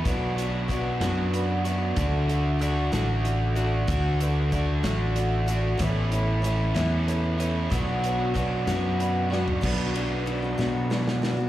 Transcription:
<<
  \new Staff \with { instrumentName = "Grand piano" } { \time 6/8 \key b \minor \tempo 4. = 63 << { r2 b''8 e''8 | r2. | r2. | r2. |
r2 b''16 g''16 fis''8 | r2. | } \\ { <fis' b' d''>8 <fis' b' d''>8 <fis' b' d''>4 <fis' b' d''>8 <fis' b' d''>8 | <fis' a' d''>8 <fis' a' e''>8 <fis' a' d''>4 <fis' a' d''>8 <fis' a' d''>8~ | <fis' a' d''>8 <fis' a' b'>8 <fis' a' d''>4 <fis' a' d''>8 <fis' a' d''>8 | <a' b' cis''>8 <a' b' cis''>8 <a' b' cis''>4 <a' b' cis''>8 <a' b' cis''>8 |
<fis' b' d''>8 <fis' b' cis''>8 <fis' b' d''>4 <fis' b' d''>8 <fis' b' d''>8 | <d' fis' b' d''>8 <d' fis' b' d''>8 <d' fis' b' d''>4 <d' fis' b' d''>8 <d' fis' b' d''>8 | } >> }
  \new Staff \with { instrumentName = "Overdriven electric guitar" } { \time 6/8 \key b \minor <b, fis b d' fis'>8 <b d' fis'>8 <fis b d' fis'>8 <b, fis b d' fis'>4 <b d' fis'>8 | <d a d' fis'>8 <a d' fis'>8 <d a d' fis'>8 <d a d' fis'>4 <a d' fis'>8 | <d a d' fis'>8 <a d' fis'>8 <d a d' fis'>8 <d a d' fis'>4 <a d' fis'>8 | <a, e a cis' e'>8 <a cis' e'>8 <e a cis' e'>8 <a, e a cis' e'>4 <a cis' e'>8 |
<b, fis b d' fis'>8 <b d' fis'>8 <fis b d' fis'>8 <b, fis b d' fis'>4 <b d' fis'>8 | <b, fis b d' fis' b'>2. | }
  \new Staff \with { instrumentName = "Steel-string acoustic guitar" } { \time 6/8 \key b \minor <b, fis b d' fis'>4 <fis b d' fis'>8 <b, fis b d' fis'>4 <b d' fis'>8 | <d a d' fis'>4 <d a d' fis'>8 <d a d' fis'>4 <a d' fis'>8 | <d a d' fis'>4 <d a d' fis'>8 <d a d' fis'>4 <a d' fis'>8 | <a, e b cis' e'>4 <e b cis' e'>8 <a, e b cis' e'>4 <b cis' e'>8 |
<b, fis b d' fis'>4 <fis b d' fis'>8 <b, fis b d' fis'>4 <b d' fis'>8 | <b, fis b d' fis'>8 <fis b d' fis'>8 <fis b d' fis'>16 <b d' fis'>16 <b, fis b d' fis'>8 <fis b d' fis'>8 <fis b d' fis'>16 <b d' fis'>16 | }
  \new Staff \with { instrumentName = "Fingered electric bass" } { \clef bass \time 6/8 \key b \minor b,,4. fis,4. | d,4. a,,4. | d,4. a,,4. | a,,4. e,4. |
b,,4. fis,4. | b,,4. b,4. | }
  \new DrumStaff \with { instrumentName = "Drums" } \drummode { \time 6/8 <hh bd>8 hh8 <hh bd>8 <hh sn>8 hh8 hh8 | <hh bd>8 hh8 hh8 <hh sn>8 hh8 hh8 | <hh bd>8 hh8 <hh bd>8 <hh sn>8 hh8 hh8 | <hh bd>8 hh8 hh8 <hh sn>8 hh8 hh8 |
<hh bd>8 hh8 <hh bd>8 <hh sn>8 hh8 sn16 tomfh16 | <cymc bd>8 cymr8 cymr8 sn8 sn16 sn16 sn8 | }
>>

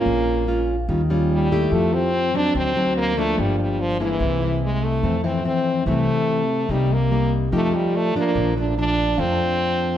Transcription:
<<
  \new Staff \with { instrumentName = "Tine electric piano" } { \time 4/4 \key f \major \tempo 4 = 145 r1 | r1 | r1 | r8 e''2~ e''8 r4 |
r2. d''4~ | d''8 r4. f''16 a''4.~ a''16 | }
  \new Staff \with { instrumentName = "French horn" } { \time 4/4 \key f \major bes4. r4. g4 | a8 c'4 d'8 c'4 bes8 a8 | g8 g8 f8 e4. gis8 a8~ | a8 c'8 c'4 a2 |
g8 bes4 r8 a8 g8 a8 bes8~ | bes8 d'8 d'4 c'2 | }
  \new Staff \with { instrumentName = "Nylon-string guitar" } { \time 4/4 \key f \major << { <aes des' f'>4 <aes des' f'>8 r8 <g des' f'>8 <g des' f'>4 <a e' g'>8~ | <a e' g'>4 r8 <ges c' ees'>4 <fis c' ees'>4 <f bes d'>8~ | <f bes d'>4. <aes bes e'>4 <gis bes e'>4. | <e a c'>8 <e a c'>8 <e a c'>4 <e a c'>4. r8 |
<g bes ees'>8 r8 <g bes ees'>4 <a ees' g'>4. <f d'>8~ | <f d'>8 <f a d'>8 <f a d'>4 <f a d'>2 | } \\ { bes,2 ees2 | f2 d2 | g,2 c2 | f,2 c2 |
c2 f2 | bes,2 f,2 | } >> }
  \new Staff \with { instrumentName = "Upright bass" } { \clef bass \time 4/4 \key f \major bes,,2 ees,2 | f,2 d,2 | g,,2 c,2 | f,2 c,8 r4. |
c,2 f,8 r4. | bes,,2 f,8 r4. | }
>>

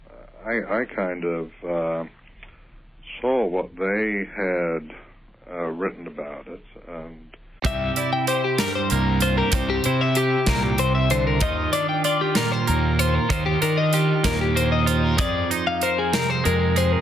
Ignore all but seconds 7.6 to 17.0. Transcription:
<<
  \new Staff \with { instrumentName = "Clean electric guitar" } { \time 6/8 \key c \minor \tempo 4. = 64 e''8 d''16 g''16 c''16 g'16 bes'16 c''16 bes'8 c''16 bes'16 | c''16 g'16 c''16 e''16 g'8 bes'16 g'16 c''16 e''16 c''16 bes'16 | ees''8 d''16 g''16 d''16 g'16 bes'16 c''16 bes'8 c''16 bes'16 | c''16 g'16 bes'16 ees''16 g'8 bes'16 g'16 c''16 ees''16 c''16 bes'16 |
d''8 c''16 f''16 c''16 aes'16 bes'16 c''16 bes'8 c''16 bes'16 | }
  \new Staff \with { instrumentName = "Clean electric guitar" } { \time 6/8 \key c \minor << { g'8 e'8 g'4 bes8 f'16 g'16 | g'8 e'8 g'2 | f'8 d'8 f'4 bes8 f'8 | f'8 d'8 f'4 bes8 f'8 |
aes'8 ees'8 bes'4 aes8 aes'8 | } \\ { c4. g,4. | c4. bes,8 c8 d8 | ees4. bes,4. | ees4. bes,4. |
f,4. c4. | } >> }
  \new Staff \with { instrumentName = "Fingered electric bass" } { \clef bass \time 6/8 \key c \minor c,8 r4. c,4 | c,8 c4 c,4. | ees,8 r4. ees,4 | ees,8 ees4 ees,4. |
f,8 r4. f,4 | }
  \new DrumStaff \with { instrumentName = "Drums" } \drummode { \time 6/8 <hh bd>8 hh8 hh8 <hh sn>8 hh8 hh8 | <hh bd>8 hh8 hh8 <hh bd sn>8 hh8 hh8 | <hh bd>8 hh8 hh8 <hh sn>8 hh8 hh8 | <hh bd>8 hh8 hh8 <hh bd sn>8 hh8 hh8 |
<hh bd>8 hh8 hh8 <hh sn>8 hh8 hh8 | }
>>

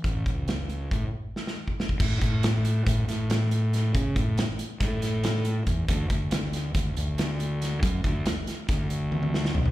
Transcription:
<<
  \new Staff \with { instrumentName = "Fingered electric bass" } { \clef bass \time 9/8 \key a \major \tempo 4. = 93 a,,8 cis,4. a,16 r2 r16 | a,8 a,4. a,8 a,2 | cis8 a,8 r4 a,2 e,8 | d,8 d,4. d,8 d,2 |
fis,8 d,8 r4 d,2 b,,8 | }
  \new DrumStaff \with { instrumentName = "Drums" } \drummode { \time 9/8 <hh bd>8 <hh bd>8 <hh sn>8 hh8 <hh bd>4 sn16 sn8 bd16 sn16 bd16 | <cymc bd>8 <hh bd>8 <hh sn>8 hh8 <hh bd>8 <hh sn>8 <hh sn>8 hh8 <hh sn>8 | <hh bd>8 <hh bd>8 <hh sn>8 hh8 <hh bd sn>8 <hh sn>8 <hh sn>8 hh8 <hh bd>8 | <hh bd>8 <hh bd>8 <hh sn>8 <hh sn>8 <hh bd sn>8 hh8 <hh sn>8 hh8 <hh sn>8 |
<hh bd>8 <hh bd>8 <hh sn>8 <hh sn>8 <hh bd sn>8 hh8 tommh16 tommh16 sn16 sn16 tomfh16 tomfh16 | }
>>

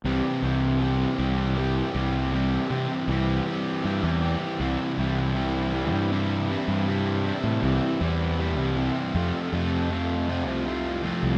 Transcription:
<<
  \new Staff \with { instrumentName = "Distorted electric guitar" } { \clef bass \time 6/8 \key c \major \tempo 4. = 53 <c e g c' g'>8 <g c' g'>8 <e g c' g'>8 <g c' g'>8 <e g c' g'>8 <g c' g'>8 | <c e g c' g'>8 <g c' g'>8 <e g c' g'>8 <g c' g'>8 <e g c' g'>8 <g c' g'>8 | <c e g c' e'>8 <c e g c' e'>8 <c e g c' e'>8 <c e g c' e'>8 <c e g c' e'>8 <c e g c' e'>8 | <c e g c' e'>8 <c e g c' e'>8 <c e g c' e'>8 <c e g c' e'>8 <c e g c' e'>8 <c e g c' e'>8 |
<f, c f a c' f'>8 <f, c f a c' f'>8 <f, c f a c' f'>8 <f, c f a c' f'>8 <f, c f a c' f'>8 <f, c f a c' f'>8 | }
  \new Staff \with { instrumentName = "Fingered electric bass" } { \clef bass \time 6/8 \key c \major c,16 r16 c,4 c,4 c,8~ | c,8 c16 r16 c,8 r8 g,16 e,8 r16 | c,16 r16 c,4~ c,16 g,4 g,16~ | g,8. a,16 c,16 r16 e,8. c,8 r16 |
f,16 r16 f,4~ f,16 c,4 c,16 | }
>>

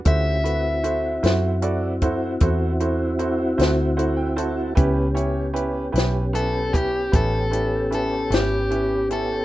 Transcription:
<<
  \new Staff \with { instrumentName = "Overdriven electric guitar" } { \time 12/8 \key a \mixolydian \tempo 4. = 51 e''2 r1 | r2 a'8 g'8 a'4 a'8 g'4 a'8 | }
  \new Staff \with { instrumentName = "Upright piano" } { \time 12/8 \key a \mixolydian << { r1 r4 fis''16 g''16 a''8 | r1. | } \\ { <e' fis' a' c''>8 <e' fis' a' b'>8 <e' fis' a' c''>8 <e' fis' a' c''>8 <e' fis' a' d''>8 <e' fis' a' c''>8 <e' fis' a' c''>8 <e' fis' a' c''>8 <e' fis' a' c''>8 <e' fis' a' c''>8 <e' fis' a' c''>8 <e' fis' a' c''>8 | <cis' e' g' b'>8 <cis' e' g' cis''>8 <cis' e' g' b'>8 <cis' e' g' b'>8 <cis' e' g' b'>8 <cis' e' g' b'>8 <cis' e' g' b'>8 <cis' e' g' b'>8 <cis' e' g' b'>8 <cis' e' g' b'>8 <cis' e' g' b'>8 <cis' e' g' a'>8 | } >> }
  \new Staff \with { instrumentName = "Tonewheel organ" } { \time 12/8 \key a \mixolydian <cis' f' g'>8 <c' e' fis'>1~ <c' e' fis'>4. | <b cis' g'>1. | }
  \new Staff \with { instrumentName = "Fingered electric bass" } { \clef bass \time 12/8 \key a \mixolydian d,4. fis,4. e,4. d,4. | cis,4. b,,4. a,,4. gis,,4. | }
  \new DrumStaff \with { instrumentName = "Drums" } \drummode { \time 12/8 <hh bd>8 hh8 hh8 <hh sn>8 hh8 <hh bd>8 <hh bd>8 hh8 hh8 <hh sn>8 hh8 hh8 | <hh bd>8 hh8 hh8 <hh sn>8 hh8 <hh bd>8 <hh bd>8 hh8 hh8 <hh sn>8 hh8 hh8 | }
>>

